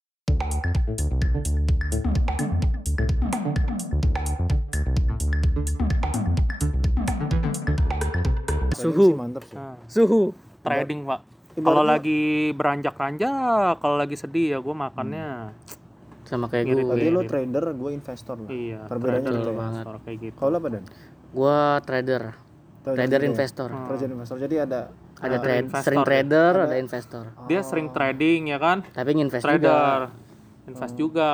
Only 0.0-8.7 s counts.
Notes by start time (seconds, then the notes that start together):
0.28 D2 D3, kick
0.40 percussion blips
0.51 open hi-hat
0.64 F2, claves
0.75 kick
0.87 A2
0.98 D2, open hi-hat
1.11 C2
1.22 kick, claves
1.34 D3
1.45 D2, open hi-hat
1.69 kick
1.81 claves
1.92 A2, open hi-hat
2.04 D2, high tom
2.15 kick
2.28 D2, percussion blips
2.39 D3, open hi-hat, high tom, claves
2.51 F2
2.62 kick
2.86 D2, open hi-hat
2.98 C2 A2, claves
3.09 kick
3.22 high tom
3.33 open hi-hat, high tom, percussion blips
3.45 D3
3.56 kick, claves
3.69 high tom
3.79 open hi-hat
3.92 D2
4.03 D2 A2, kick
4.15 percussion blips, claves
4.26 open hi-hat
4.39 F2
4.50 D3, kick
4.73 D2, open hi-hat, claves
4.86 C2
4.97 kick
5.09 A2
5.20 D2, open hi-hat
5.33 claves
5.43 kick
5.56 D3
5.67 open hi-hat
5.80 D2, high tom
5.90 kick, claves
6.03 D2, percussion blips
6.14 A2, open hi-hat, high tom
6.26 F2
6.37 kick
6.50 claves
6.61 D2 D3, open hi-hat
6.73 C2
6.84 kick
6.97 high tom
7.08 kick, open hi-hat, high tom, percussion blips, claves
7.20 D3
7.31 E3, kick
7.44 D3, high tom
7.54 open hi-hat
7.67 D2 D3, claves
7.78 D2, kick, cross-stick
7.90 percussion blips
8.01 cross-stick, open hi-hat
8.14 F2, claves
8.25 C3, kick, cross-stick
8.48 D2, cross-stick, open hi-hat
8.61 C2